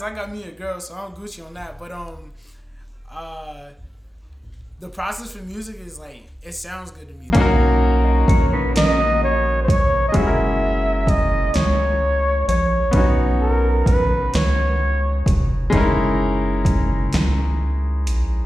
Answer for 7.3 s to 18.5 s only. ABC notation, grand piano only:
X:1
M:6/8
L:1/8
Q:3/8=43
K:B
V:1 name="Grand piano"
[A,CDFA]6 | [G,CEFGA]6 | [B,CDFc]6 | [G,CDEA]6 |]